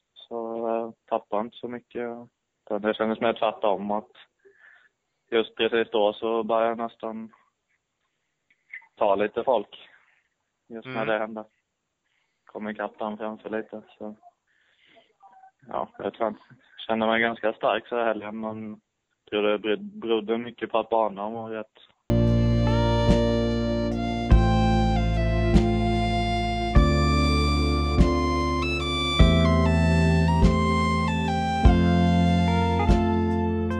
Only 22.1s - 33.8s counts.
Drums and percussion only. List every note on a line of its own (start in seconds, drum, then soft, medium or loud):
22.27 closed hi-hat soft
22.68 closed hi-hat soft
23.09 kick medium
23.09 snare medium
23.09 closed hi-hat medium
23.50 closed hi-hat soft
23.91 closed hi-hat soft
24.32 kick medium
24.32 closed hi-hat medium
24.72 closed hi-hat soft
25.14 closed hi-hat soft
25.54 kick medium
25.54 snare medium
25.54 closed hi-hat medium
25.95 closed hi-hat soft
26.36 closed hi-hat medium
26.76 kick medium
26.76 closed hi-hat medium
27.17 closed hi-hat soft
27.58 closed hi-hat soft
27.98 kick medium
27.98 snare medium
27.98 closed hi-hat medium
28.40 closed hi-hat soft
28.80 closed hi-hat soft
29.20 kick medium
29.20 closed hi-hat medium
29.62 closed hi-hat soft
30.02 closed hi-hat soft
30.42 kick medium
30.42 snare medium
30.42 closed hi-hat medium
30.83 closed hi-hat soft
31.25 closed hi-hat medium
31.65 kick medium
31.65 closed hi-hat medium
32.06 closed hi-hat medium
32.48 closed hi-hat soft
32.89 kick medium
32.89 snare medium
32.89 closed hi-hat medium
33.31 closed hi-hat soft
33.71 closed hi-hat medium